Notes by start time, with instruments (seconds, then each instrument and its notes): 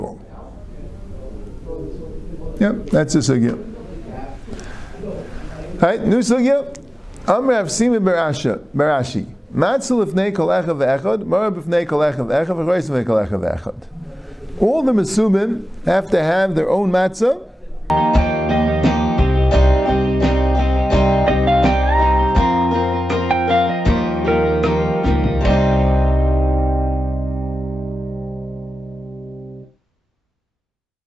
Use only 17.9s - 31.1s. Already playing: clean electric guitar D#3 F3, steel-string acoustic guitar A#3 D#4 G4, pedal steel guitar A#5
17.97 clean electric guitar A#3 D#4 G4
18.13 upright bass D#2, steel-string acoustic guitar D#3 F3 A#3 D#4 G4, kick, closed hi-hat
18.18 pedal steel guitar G5
18.49 clean electric guitar F3 A#3 D#4 G4, pedal steel guitar D#5
18.66 clean electric guitar A#3 D#4 G4
18.83 clean electric guitar D#3 F3 A#3 D#4 G4, snare, closed hi-hat
19.18 upright bass C2, clean electric guitar C3 G3 C4 D#4 G4, kick
19.35 clean electric guitar C4 D#4 G4
19.52 upright bass C2, clean electric guitar C3 G3 C4 D#4 G4, closed hi-hat
19.87 upright bass C2, clean electric guitar G3 C4 D#4 G4
20.04 clean electric guitar C4 D#4 G4
20.22 clean electric guitar C3 G3 C4 D#4 G4, snare, closed hi-hat
20.55 clean electric guitar G3, steel-string acoustic guitar G4
20.59 clean electric guitar C4 D#4 G4
20.76 clean electric guitar C4 D#4 G4
20.90 upright bass C2, steel-string acoustic guitar C3 G3 C4 D#4 G4, kick, closed hi-hat
21.26 upright bass C2, clean electric guitar G3 C4 D#4, steel-string acoustic guitar G4, pedal steel guitar D#5
21.31 clean electric guitar G4
21.47 clean electric guitar C4 D#4 G4, pedal steel guitar F5
21.63 clean electric guitar C3 G3 C4 D#4 G4, pedal steel guitar G5, snare, closed hi-hat
21.84 pedal steel guitar A#5
21.98 clean electric guitar G3 C4 D#4, steel-string acoustic guitar G4
22.03 clean electric guitar G4
22.19 clean electric guitar C4 D#4 G4
22.36 upright bass F2, clean electric guitar F3 C4 F4 A#4, kick, closed hi-hat
22.71 clean electric guitar F3 C4, steel-string acoustic guitar A#4
22.75 clean electric guitar F4 A#4
22.92 clean electric guitar C4 F4 A#4
23.10 clean electric guitar F3 C4 F4 A#4, cross-stick, closed hi-hat
23.31 pedal steel guitar G5
23.48 clean electric guitar F3 C4 F4 A#4, pedal steel guitar F5
23.66 clean electric guitar C4 F4 A#4, pedal steel guitar D#5
23.86 upright bass D#2, clean electric guitar D#3 F3 G3 D#4 A#4, steel-string acoustic guitar A#3 F4 G4, kick, closed hi-hat
24.24 clean electric guitar F3 G3 D#4 A#4, steel-string acoustic guitar A#3 F4 G4, pedal steel guitar A#4
24.45 clean electric guitar G3 D#4 A#4
24.63 clean electric guitar D#3 F3 G3 D#4 A#4, steel-string acoustic guitar A#3 F4 G4, cross-stick, closed hi-hat
25.03 upright bass C#2, clean electric guitar F3 G3 D#4 A#4, steel-string acoustic guitar A#3 F4 G4, snare
25.23 clean electric guitar G3 D#4 A#4, floor tom
25.43 upright bass C2, clean electric guitar C3 G3 C4 D#4 G4, kick, ride
25.50 steel-string acoustic guitar D#4 G4